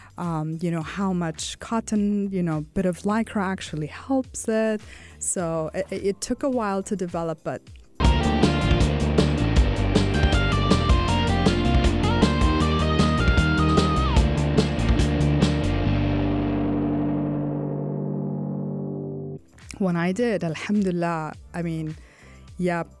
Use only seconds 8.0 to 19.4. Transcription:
<<
  \new Staff \with { instrumentName = "Lead electric guitar" } { \time 4/4 \key g \minor \tempo 4 = 155 bes'8 g'8 f'4 r2 | r4. g''8 f''8 d''8 d''8 c''8 | bes'8 g'8 f'4 r8 bes'8 c''4 | d''8 ees''4 f''4 ees''4. |
r1 | r1 | r1 | }
  \new Staff \with { instrumentName = "Overdriven electric guitar" } { \time 4/4 \key g \minor <d f bes d'>4 <d f bes d'>8 <d f bes d'>8 <d f bes d'>4 <d f bes d'>8 <d f bes d'>8 | <g, d g bes d'>4 <g, d g bes d'>8 <g, d g bes d'>8 <g, d g bes d'>4 <g, d g bes d'>8 <f bes d' f'>8 | <f bes d' f'>4 <f bes d' f'>8 <f bes d' f'>8 <f bes d' f'>4 <f bes d' f'>8 <ees g bes ees'>8 | <ees g bes ees'>4 <ees g bes ees'>8 <ees g bes ees'>8 <ees g bes ees'>4 <ees g bes ees'>8 <ees g bes ees'>8 |
<d f bes d'>4 <d f bes d'>8 <d f bes d'>8 <d f bes d'>4 <d f bes d'>8 <d f bes d'>8 | <g, d g bes d'>1~ | <g, d g bes d'>1 | }
  \new Staff \with { instrumentName = "Picked electric bass" } { \clef bass \time 4/4 \key g \minor d,8 d,8 d,8 a,,8 d,8 d,8 d,8 a,,8 | g,,8 g,,8 g,,8 d,8 g,,8 g,,8 e,,8 f,,8 | f,,8 f,,8 f,,8 c,8 f,,8 f,,8 d,8 ees,8 | ees,8 ees,8 ees,8 bes,,8 ees,8 ees,8 ees,8 c,8 |
d,8 d,8 d,8 a,,8 d,8 d,8 d,8 fis,,8 | g,,1~ | g,,1 | }
  \new DrumStaff \with { instrumentName = "Drums" } \drummode { \time 4/4 <hh bd>8 hh8 <hh sn>8 hh16 bd16 <hh bd>8 hh8 <hh sn>8 hh8 | <hh bd>8 hh8 <hh sn>8 hh16 bd16 <hh bd>8 hh8 <hh sn>8 <hh bd>8 | hh8 hh8 <hh sn>8 hh16 bd16 <hh bd>8 hh8 <hh sn>8 <hh bd>8 | hh8 hh8 <hh sn>8 hh16 bd16 <hh bd>8 hh16 sn16 <hh sn>8 hh8 |
<hh bd>8 hh8 <hh sn>8 hh16 bd16 <hh bd>8 hh8 <hh sn>8 hh8 | r4 r4 r4 r4 | r4 r4 r4 r4 | }
>>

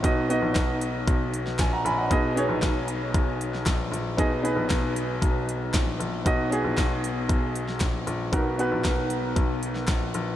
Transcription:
<<
  \new Staff \with { instrumentName = "Upright piano" } { \time 4/4 \key b \major \tempo 4 = 116 << { r2. gis''16 <fis'' ais''>16 <gis'' b''>16 <dis'' fis''>16~ | <dis'' fis''>16 r2. r8. | r1 | r1 |
r1 | } \\ { <b dis' fis' dis''>8 <b dis' fis' dis''>4. r2 | <b dis' gis' dis''>8 <b dis' gis' cis''>4. r2 | <b dis' gis' dis''>8 <b dis' gis' b'>4. r2 | <b dis' fis' dis''>8 <b dis' fis' gis'>4. r2 |
<b dis' fis' ais'>8 <b dis' fis' b'>4. r2 | } >> }
  \new Staff \with { instrumentName = "Upright piano" } { \clef bass \time 4/4 \key b \major r1 | b,4. r2 r8 | b,4. r2 r8 | r1 |
r1 | }
  \new Staff \with { instrumentName = "Grand piano" } { \clef bass \time 4/4 \key b \major b,,8. ais,,16 b,,4 b,,4 ais,,8 ais,,8 | b,,8. ais,,16 b,,4 b,,4 ais,,8 ais,,8 | b,,8. ais,,16 b,,4 b,,4 ais,,8 ais,,8 | b,,8. ais,,16 b,,4 b,,4 ais,,8 ais,,8 |
b,,8. ais,,16 b,,4 b,,4 ais,,8 ais,,8 | }
  \new DrumStaff \with { instrumentName = "Drums" } \drummode { \time 4/4 <hh bd>8 hh8 <hc hh bd sn>8 hh8 <hh bd>8 hh16 sn16 <hc hh bd sn>8 hh8 | <hh bd>8 hh8 <hc hh bd sn>8 hh8 <hh bd>8 hh16 sn16 <hc hh bd sn>8 hh8 | <hh bd>8 hh8 <hc hh bd sn>8 hh8 <hh bd>8 hh8 <hc hh bd sn>8 hh8 | <hh bd>8 hh8 <hc hh bd sn>8 hh8 <hh bd>8 hh16 sn16 <hc hh bd sn>8 hh8 |
<hh bd>8 hh8 <hc hh bd sn>8 hh8 <hh bd>8 hh16 sn16 <hc hh bd sn>8 hh8 | }
>>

